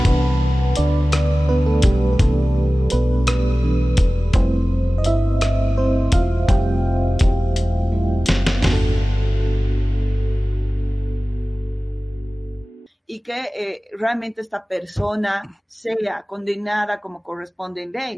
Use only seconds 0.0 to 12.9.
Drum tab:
HH |x---x-x---x-|x---x-x---x-|x---x-x---x-|x---x-x---x-|
SD |------r-----|------r-----|------r-----|----------oo|
FT |------------|------------|------------|------------|
BD |o---------o-|o---------o-|o---------o-|o---o-------|

HH |o-----------|------------|
SD |o-----------|------------|
FT |o-----------|------------|
BD |------------|------------|